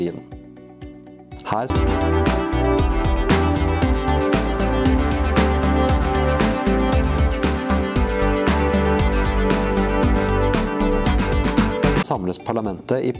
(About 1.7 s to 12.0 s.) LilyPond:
<<
  \new Staff \with { instrumentName = "Supersaw synth" } { \time 4/4 \key d \mixolydian \tempo 4 = 116 << { <d' e' g'>1~ | <d' e' g'>1~ | <d' e' g'>1 | <g a' b'>1~ |
<g a' b'>1 | } \\ { r1 | c'1~ | c'1 | d'1~ |
d'1 | } >> }
  \new Staff \with { instrumentName = "Overdriven electric guitar" } { \time 4/4 \key d \mixolydian e16 e16 e'16 b16 e16 e'16 b16 e'16 b16 e16 b16 b16 e16 e'16 e16 e'16 | d16 d16 d'16 a16 d16 d'16 a16 d'16 a16 d16 a16 a16 d16 d'16 d16 d'16 | d16 d16 d'16 a16 d16 d'16 a16 d'16 a16 d16 a16 a16 d16 d'16 d16 d'16 | g16 g16 g'16 d'16 g16 g'16 d'16 g'16 d'16 g16 d'16 d'16 g16 g'16 g16 g'16 |
g16 g16 g'16 d'16 g16 g'16 d'16 g'16 d'16 g16 d'16 b16 g16 d'16 g16 g'16 | }
  \new Staff \with { instrumentName = "Synth arpeggio sound" } { \time 4/4 \key d \mixolydian r1 | c'8 r8 a8 g8 c'8 r8 a8 g8 | c'8 r8 a8 g8 c'8 r8 a8 g8 | b8 r8 a8 g8 b8 r8 a8 g8 |
b8 r8 a8 g8 b8 r8 a8 d8 | }
  \new Staff \with { instrumentName = "Detuned saw bass" } { \clef bass \time 4/4 \key d \mixolydian e,8 e,8 b,,16 r16 b,,8 e,,16 e,,16 e,,8 e,8 e,8 | d,16 r16 d,16 r16 a,,8 a,,8 d,16 d,16 d,8 d,8 d,8 | d,8 d,8 a,,16 r16 a,,8 d,16 d,16 d,16 r16 d,16 r16 d,16 r16 | g,,16 r16 g,,16 r16 d,8 d,8 g,,16 g,,16 g,,8 g,,8 g,,8 |
g,,8 g,,8 d,,16 r16 d,,8 g,,16 g,,16 g,,16 r16 g,,16 r16 g,,16 r16 | }
  \new DrumStaff \with { instrumentName = "Drums" } \drummode { \time 4/4 <hh bd>16 sn16 hh8 <hh sn>8 hh8 <hh bd>8 <hh bd>8 <hh sn>8 <hh bd>8 | <hh bd>8 hh8 <hh sn>8 hh8 <hh bd>8 <hh bd>8 <hh sn>8 hh8 | <hh bd>16 sn16 hh8 <hh sn>8 hh8 <hh bd>8 <hh bd>8 <hh sn>8 hh8 | <hh bd>8 hh8 <hh sn>8 hh8 <hh bd>8 <hh bd>8 <hh sn>8 hh8 |
<hh bd>16 sn16 hh8 <hh sn>8 hh8 <hh bd sn>16 sn16 <hh bd>16 sn16 <hh sn>8 <hh sn>16 sn16 | }
>>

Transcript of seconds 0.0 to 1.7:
Rhinen. Her